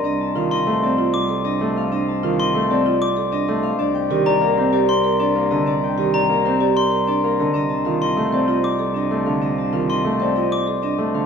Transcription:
<<
  \new Staff \with { instrumentName = "Glockenspiel" } { \time 6/4 \key f \mixolydian \tempo 4 = 192 r4. c'''8 r4. d'''8 r2 | r4. c'''8 r4. d'''8 r2 | r4. bes''8 r4. c'''8 r2 | r4. bes''8 r4. c'''8 r2 |
r4. c'''8 r4. d'''8 r2 | r4. c'''8 r4. d'''8 r2 | }
  \new Staff \with { instrumentName = "Harp" } { \time 6/4 \key f \mixolydian <c'' ees''>8 a''8 f''8 ees''8 c''8 d''2 ees''8 c''8 f''8 | ees''8 a''8 f''8 ees''8 c''8 d''2 ees''8 c''8 f''8 | d''8 g''8 ees''8 d''8 bes'8 c''8 d''4. d''8 bes'8 ees''8 | d''8 g''8 ees''8 d''8 bes'8 c''8 d''4. d''8 bes'8 ees''8 |
ees''8 a''8 f''8 ees''8 c''8 d''8 ees''4. ees''8 c''8 f''8 | ees''8 a''8 f''8 ees''8 c''8 d''8 ees''4. ees''8 c''8 f''8 | }
  \new Staff \with { instrumentName = "Marimba" } { \time 6/4 \key f \mixolydian d'8 r8 f'8 r4. f'8 r8 a'8 d'8 r4 | d'8 r8 f'8 r4. f'8 r8 a'8 d'8 r4 | d'8 r8 g'8 r4. g'8 r8 bes'8 d'8 r4 | d'8 r8 g'8 r4. g'8 r8 bes'8 d'8 r4 |
d'8 r8 f'8 r4 c''8 f'8 r8 a'8 d'8 r4 | d'8 r8 f'8 r4 c''8 f'8 r8 a'8 d'8 r4 | }
  \new Staff \with { instrumentName = "Grand piano" } { \time 6/4 \key f \mixolydian r4 ees8 r8 a8 c'8 r2 a8 r8 | r4 ees8 r8 a8 c'8 r2 a8 r8 | r4 ees8 r8 bes8 c'8 r2 bes8 d8 | r4 ees8 r8 bes8 c'8 r2 bes8 d8 |
r4 ees8 r8 a8 c'8 r2 a8 d8 | r4 ees8 r8 a8 c'8 r2 a8 d8 | }
  \new Staff \with { instrumentName = "Cello" } { \clef bass \time 6/4 \key f \mixolydian c,1.~ | c,1. | c,1.~ | c,1. |
c,1.~ | c,1. | }
>>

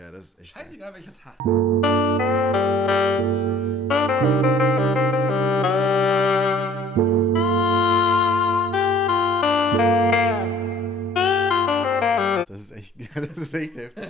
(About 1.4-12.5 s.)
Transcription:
<<
  \new Staff \with { instrumentName = "Reed electric piano" } { \time 4/4 \key g \minor \tempo 4 = 87 <g, bes f' a'>2~ <g, bes f' a'>8 <g, bes f' a'>4. | <c d' ees' bes'>1 | <g, bes f' a'>1 | <g, bes f' a'>1 | }
  \new Staff \with { instrumentName = "Tenor saxophone" } { \time 4/4 \key g \minor r8 d'8 c'8 g8 g8 r4 d'16 c'16 | g16 c'16 c'16 g16 c'16 c'16 g8 g2 | r8 f'2 g'8 f'8 d'8 | bes8 bes8 r4 g'8 f'16 d'16 c'16 bes16 g16 f16 | }
>>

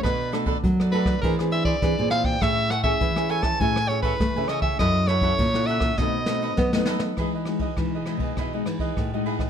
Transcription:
<<
  \new Staff \with { instrumentName = "Soprano saxophone" } { \time 4/4 \key e \major \tempo 4 = 101 b'8 r4 b'8 ais'8 e''16 d''8. f''16 g''16 | e''8 fis''16 e''8. gis''16 a''16 gis''8 cis''16 b'8. dis''16 e''16 | dis''8 cis''4 e''8 dis''4. r8 | r1 | }
  \new Staff \with { instrumentName = "Cavaquinho" } { \time 4/4 \key e \major <d' a' b' d''>8 <d' a' b' d''>16 <d' a' b' d''>16 r16 <a' b' d''>16 <d' a' b' d''>16 <a' b' d''>16 <e' gis' bis' d''>8 <e' gis' bis' d''>16 <e' gis' bis' d''>16 r16 <gis' bis' d''>16 <e' gis' bis' d''>16 <gis' bis' d''>16 | <a' cis'' e'' gis''>8 <a' cis'' e'' gis''>16 <a' cis'' e'' gis''>16 r16 <cis'' e'' gis''>16 <a' cis'' e'' gis''>16 <cis'' e'' gis''>16 <a' cis'' e'' gis''>8 <a' cis'' e'' gis''>16 <a' cis'' e'' gis''>16 r16 <cis'' e'' gis''>16 <a' cis'' e'' gis''>16 <cis'' e'' gis''>16 | <e' a' cis'' fis''>8 <e' a' cis'' fis''>16 <e' a' cis'' fis''>16 r16 <a' cis'' fis''>16 <e' a' cis'' fis''>16 <a' cis'' fis''>16 <dis' a' b' dis''>8 <dis' a' b' dis''>16 <dis' a' b' dis''>16 r16 <a' b' dis''>16 <dis' a' b' dis''>16 <a' b' dis''>16 | <e' gis' b' dis''>16 <gis' b' dis''>8 <gis' b' dis''>16 r16 <gis' b' dis''>16 <e' gis' b' dis''>16 <gis' b' dis''>16 <e' gis' b' dis''>16 <gis' b' dis''>16 r16 <gis' b' dis''>8 <gis' b' dis''>16 <e' gis' b' dis''>16 <gis' b' dis''>16 | }
  \new Staff \with { instrumentName = "Nylon-string guitar" } { \time 4/4 \key e \major << { <a d' fis'>16 r16 <a d' fis'>8. r16 <a d' fis'>8 <bis d' gis'>16 <bis d' gis'>8. <bis d' gis'>16 <bis d' gis'>8. | <cis' e' gis'>8 r16 <cis' e' gis'>8 <cis' e' gis'>8. <cis' e' gis'>16 r16 <cis' e' gis'>8 r16 <cis' e' gis'>8. | <cis' e' a'>8 r16 <cis' e' a'>8 <cis' e' a'>8. <a c' dis'>16 r16 <a c' dis'>8. <a dis'>8. | <gis dis' fis'>8 <gis dis' fis'>16 r16 <gis dis' fis'>16 r16 <gis dis' fis'>8. <gis dis' fis'>4 <gis dis' fis'>8. | } \\ { b,4 fis,4 e4 e4 | a4 e4 a4 e4 | fis4 cis4 b,4 fis4 | e4 b,4 e4 b,4 | } >> }
  \new Staff \with { instrumentName = "Nylon-string guitar" } { \clef bass \time 4/4 \key e \major b,4 fis4 e4 e16 ais,8. | a,4 e4 a,4 a16 cis8. | fis,4 ais,4 b,4 b16 b8. | e4 e8. b,16 b,8 e8 a,4 | }
  \new DrumStaff \with { instrumentName = "Drums" } \drummode { \time 4/4 <hh bd ss>16 hh16 <hh ss>16 <hh bd>16 <hh bd>16 <hh ss>16 hh16 <hh bd ss>16 <hh bd>16 <hh ss>16 hh16 bd16 <hh bd ss>16 hh16 <hh ss>16 <hh bd>16 | <hh bd ss>16 hh16 <hh ss>16 bd16 <hh bd>16 <hh ss>16 hh16 <bd ss>16 <hh bd>16 ss16 hh16 bd16 <hh bd ss>16 hh16 <hh ss>16 <hh bd>16 | <hh bd ss>16 hh16 <hh ss>16 <hh bd>16 <hh bd>16 <hh ss>16 hh16 <hh bd ss>16 <bd sn>8 sn8 <bd sn>16 sn16 sn16 sn16 | <bd cymr ss>8 <cymr ss>16 <bd cymr>16 <bd cymr ss>8 <cymr ss>16 <bd cymr>16 <bd cymr ss>8 <cymr ss>16 <bd cymr>16 <bd cymr ss>8 cymr16 <bd cymr ss>16 | }
>>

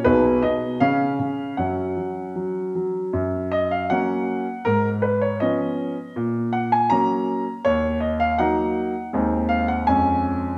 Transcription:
<<
  \new Staff \with { instrumentName = "Grand piano" } { \time 2/4 \key fis \major \tempo 4 = 80 << { b'8 dis''8 eis''4 | fis''4. r8 | r8 dis''16 eis''16 fis''4 | ais'8 b'16 cis''16 dis''4 |
r8 fis''16 gis''16 ais''4 | cis''8 dis''16 eis''16 fis''4 | r8 eis''16 fis''16 gis''4 | } \\ { <dis' gis'>4 <cis' gis'>4 | <cis' fis'>2 | r2 | r2 |
r2 | r2 | r2 | } >> }
  \new Staff \with { instrumentName = "Grand piano" } { \clef bass \time 2/4 \key fis \major <b,, b,>8 b,8 cis8 cis8 | <fis, fis>8 fis8 fis8 fis8 | fis,4 <fis ais cis'>4 | gis,4 <eis b cis'>4 |
ais,4 <fis ais cis'>4 | dis,4 <fis ais dis'>4 | <dis, gis bis dis'>4 <eis, gis cis'>4 | }
>>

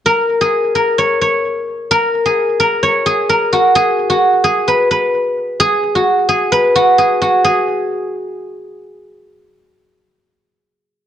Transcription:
\new Staff \with { instrumentName = "Guzheng" } { \time 4/4 \key gis \minor \tempo 4 = 130 ais'8. gis'16 r8 ais'8 cis''8 cis''4. | ais'8. gis'16 r8 ais'8 cis''8 gis'8 ais'8 fis'8 | gis'8. fis'16 r8 gis'8 b'8 b'4. | gis'8. fis'16 r8 gis'8 b'8 fis'8 gis'8 fis'8 |
gis'2. r4 | r1 | }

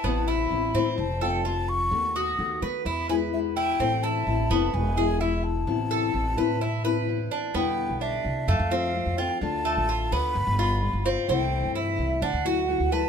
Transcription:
<<
  \new Staff \with { instrumentName = "Flute" } { \time 4/4 \key a \minor \tempo 4 = 128 a''8 b''4. a''8 g''8 a''8 cis'''8~ | cis'''8 dis'''4 r8 b''8 gis''8 e''8 g''8~ | g''8 a''4. gis''4 e''8 a''8~ | a''2. r4 |
g''4 e''4 f''4. g''8 | a''4. b''2 r8 | g''4 e''4 fis''4. a''8 | }
  \new Staff \with { instrumentName = "Cuban tres" } { \time 4/4 \key a \minor b8 e'4 c'4 a'8 f'8 r8 | r8 fis'4 b'8 e'8 b'4 e'8 | c'8 e'4 b4 gis'8 e'8 r8 | r8 a'4 b'8 e'8 b'4 d'8 |
b4 d'4 a8 c'4 f'8~ | f'8 a8 f'8 b4 f'4 c'8 | c'4 e'4 d'8 fis'4 b'8 | }
  \new Staff \with { instrumentName = "Nylon-string guitar" } { \time 4/4 \key a \minor <c e b c' e'>4 <e b c' e'>8 <e b c' e'>8 r8 <f a c' f'>8 <f a c' f'>4 | <dis a b fis'>4 <dis a b fis'>8 <a b fis'>8 r8 <e gis b e'>8 <e gis b e'>4 | <e a c' e'>4 <e a c' e'>8 <a c' e'>8 r8 <e gis b e'>8 <e gis b e'>4 | <c e b c' e'>4 <e b c' e'>8 <e b c' e'>8 r8 <e b c' e'>8 <e b c' e'>4 |
<b, d g b e'>2 r8 <f a c' f'>8 <f a c' f'>8 <f a c' f'>8 | <d a d' f'>2 r8 <b f'>8 <g b f'>8 <b f'>8 | <c e a c' e'>2 r8 <fis a e' fis'>8 <fis a e' fis'>8 <fis a e' fis'>8 | }
  \new Staff \with { instrumentName = "Upright bass" } { \clef bass \time 4/4 \key a \minor a,,4 a,,8 a,8 f,,2 | dis,4 dis,8 dis8 e,2 | a,,4 a,,8 f,,8 e,,2 | a,,4 a,,8 a,2 r8 |
e,8. b,,8. c,8 f,16 f,4 f,8 r16 | d,8. a,,8. d,8 g,,16 g,,4 g,,8 r16 | c,8. g,8. c,8 d,16 d,4 d,8 r16 | }
>>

